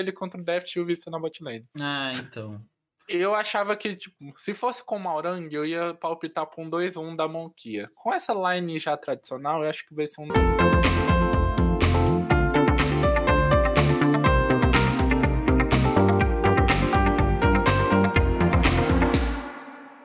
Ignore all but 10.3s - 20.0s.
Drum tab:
HH |x-x-xxx-x-x-xxx-|x-x-xxx-x-x-xxx-|x-x-xxx-x-x-xxx-|x-x-xxx-x-x-xxx-|
CP |----x-------x---|----x-------x---|----x-------x---|----x-------x---|
SD |----o-------o---|----o-------o---|----o-------o---|----o-------o---|
BD |o--o--o-o-o-----|o--o--o-o-o-----|o--o--o-o-o-----|o--o--o-o-o-----|

HH |x-x-xxx---------|
CP |----x-----------|
SD |----o---o-------|
BD |o--o--o-o-------|